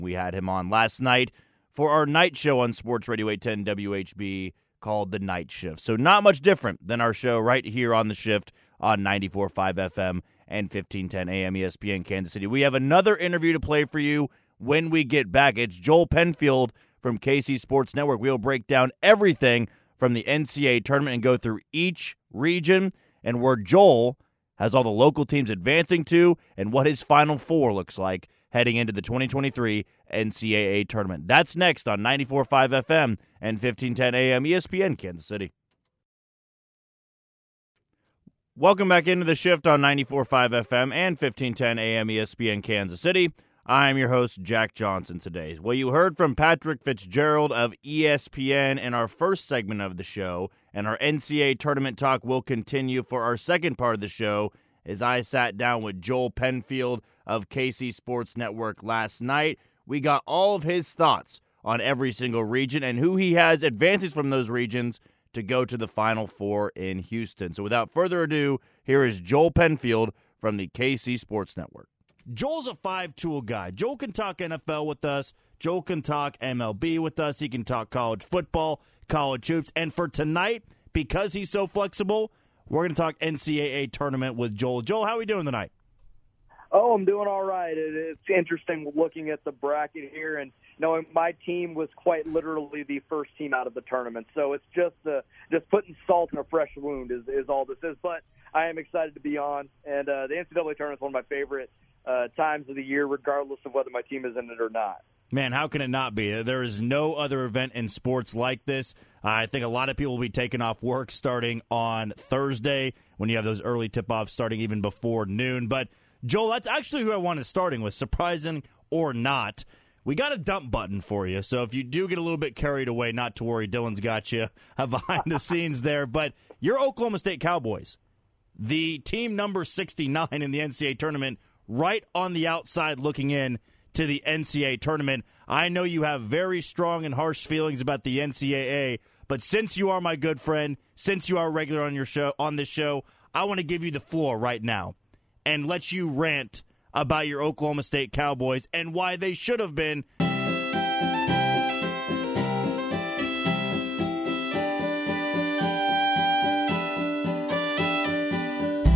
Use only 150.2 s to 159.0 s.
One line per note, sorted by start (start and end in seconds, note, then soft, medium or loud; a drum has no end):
150.20 150.46 C3 medium
150.20 150.46 G3 medium
150.20 150.46 C4 medium
150.20 150.46 E4 medium
150.20 150.46 G4 medium
150.20 150.44 C5 medium
150.20 150.74 E5 medium
150.46 150.72 C4 soft
150.46 150.73 E4 soft
150.46 150.74 G4 soft
150.46 150.73 C5 soft
150.73 151.00 C4 medium
150.73 151.01 E4 medium
150.73 151.00 G4 medium
150.73 150.99 C5 medium
150.73 151.15 G5 medium
151.00 151.27 C4 soft
151.00 151.28 E4 soft
151.00 151.28 G4 soft
151.00 151.28 C5 soft
151.13 151.27 A5 medium
151.27 151.54 C3 medium
151.27 151.55 G3 medium
151.27 151.55 C4 medium
151.27 151.55 E4 medium
151.27 151.54 G4 medium
151.27 151.53 C5 medium
151.27 151.70 G5 medium
151.54 151.80 C4 soft
151.54 151.82 E4 soft
151.54 151.82 G4 soft
151.54 151.81 C5 soft
151.69 151.84 E5 medium
151.82 152.09 C4 soft
151.82 152.09 E4 medium
151.82 152.09 G4 medium
151.82 152.24 C5 medium
151.82 152.07 C5 medium
152.08 152.35 C4 soft
152.08 152.36 E4 soft
152.08 152.36 G4 soft
152.08 152.36 C5 soft
152.23 152.79 A#4 medium
152.35 152.63 C3 medium
152.35 152.63 G3 medium
152.35 152.63 C4 medium
152.35 152.64 E4 medium
152.35 152.64 G4 medium
152.35 152.62 C5 medium
152.64 152.90 C4 soft
152.64 152.91 E4 soft
152.64 152.91 G4 soft
152.64 152.90 C5 soft
152.78 152.93 C5 medium
152.91 153.18 C4 medium
152.91 153.18 E4 medium
152.91 153.17 G4 medium
152.91 153.16 C5 medium
152.91 153.20 D5 medium
153.17 153.45 C4 soft
153.17 153.45 E4 soft
153.17 153.45 G4 soft
153.17 153.44 C5 soft
153.17 153.99 E5 medium
153.45 153.72 C3 medium
153.45 153.72 G3 medium
153.45 153.72 C4 medium
153.45 153.72 E4 medium
153.45 153.71 G4 medium
153.45 153.70 C5 medium
153.71 153.97 C4 soft
153.71 153.98 E4 soft
153.71 153.99 G4 soft
153.71 153.98 C5 soft
153.98 154.26 C4 medium
153.98 154.26 E4 medium
153.98 154.26 G4 medium
153.98 154.24 C5 medium
154.25 154.53 C4 soft
154.25 154.54 E4 soft
154.25 154.53 G4 soft
154.25 154.53 C5 soft
154.25 154.53 E5 medium
154.51 154.80 B3 medium
154.51 154.81 D4 medium
154.51 154.79 G4 medium
154.51 155.60 D5 medium
154.55 154.78 B4 medium
154.79 155.06 D4 soft
154.79 155.07 G4 soft
154.79 155.07 B4 soft
155.06 155.34 B3 medium
155.06 155.34 D4 medium
155.06 155.34 G4 medium
155.06 155.32 B4 medium
155.33 155.60 D4 soft
155.33 155.61 G4 soft
155.33 155.61 B4 medium
155.59 155.88 B3 medium
155.59 155.88 D4 medium
155.59 155.89 G4 medium
155.59 156.69 G5 loud
155.63 155.87 B4 medium
155.89 156.15 D4 soft
155.89 156.16 G4 soft
155.89 156.16 B4 soft
156.16 156.43 B3 medium
156.16 156.43 D4 medium
156.16 156.43 G4 medium
156.16 156.41 B4 medium
156.42 156.69 D4 soft
156.42 156.70 G4 soft
156.42 156.69 B4 medium
156.68 156.96 B3 medium
156.68 156.97 D4 medium
156.68 156.97 G4 medium
156.68 156.95 B4 medium
156.68 157.23 E5 medium
156.96 157.24 D4 soft
156.96 157.24 G4 soft
156.96 157.24 B4 soft
157.24 157.51 B3 medium
157.24 157.52 D4 medium
157.24 157.50 G4 medium
157.24 157.49 B4 medium
157.49 157.78 D4 soft
157.49 157.78 G4 soft
157.49 157.78 B4 soft
157.49 157.79 D5 medium
157.77 158.05 B3 medium
157.77 158.06 D4 medium
157.77 158.06 G4 medium
157.77 158.04 B4 medium
157.77 158.06 E5 medium
158.05 158.31 D4 soft
158.05 158.31 G4 soft
158.05 158.32 B4 soft
158.05 158.59 D5 medium
158.31 158.59 B3 soft
158.31 158.59 D4 soft
158.31 158.59 G4 medium
158.31 158.58 B4 medium
158.59 158.86 D4 soft
158.59 158.86 G4 soft
158.59 158.86 B4 soft
158.84 158.95 C2 medium
158.84 158.95 C3 medium
158.84 158.95 E3 medium
158.84 158.95 G3 medium
158.84 158.95 C4 medium
158.84 158.95 E4 medium
158.84 158.95 C5 medium
158.84 kick medium
158.84 open hi-hat medium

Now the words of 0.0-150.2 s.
We had him on last night for our night show on Sports Radio 810 WHB called The Night Shift. So, not much different than our show right here on The Shift on 94.5 FM and 1510 AM ESPN Kansas City. We have another interview to play for you when we get back. It's Joel Penfield from KC Sports Network. We'll break down everything from the NCAA tournament and go through each region and where Joel has all the local teams advancing to and what his final four looks like heading into the 2023 NCAA tournament. That's next on 94.5 FM and 1510 AM ESPN Kansas City. Welcome back into the shift on 94.5 FM and 1510 AM ESPN Kansas City. I'm your host, Jack Johnson, today. Well, you heard from Patrick Fitzgerald of ESPN in our first segment of the show, and our NCAA tournament talk will continue for our second part of the show as I sat down with Joel Penfield of KC Sports Network last night. We got all of his thoughts on every single region and who he has advances from those regions to go to the Final Four in Houston. So without further ado, here is Joel Penfield from the KC Sports Network. Joel's a five tool guy. Joel can talk NFL with us. Joel can talk MLB with us. He can talk college football, college hoops. And for tonight, because he's so flexible, we're going to talk NCAA tournament with Joel. Joel, how are we doing tonight? Oh, I'm doing all right. It's interesting looking at the bracket here, and knowing my team was quite literally the first team out of the tournament. So it's just uh, just putting salt in a fresh wound is, is all this is. But I am excited to be on, and uh, the NCAA tournament is one of my favorite uh, times of the year, regardless of whether my team is in it or not. Man, how can it not be? There is no other event in sports like this. I think a lot of people will be taking off work starting on Thursday when you have those early tip offs starting even before noon. But, Joel, that's actually who I wanted starting with, surprising or not. We got a dump button for you. So if you do get a little bit carried away, not to worry. Dylan's got you behind the scenes there. But you're Oklahoma State Cowboys, the team number 69 in the NCAA tournament, right on the outside looking in to the NCAA tournament. I know you have very strong and harsh feelings about the NCAA, but since you are my good friend, since you are regular on your show on this show, I want to give you the floor right now and let you rant about your Oklahoma State Cowboys and why they should have been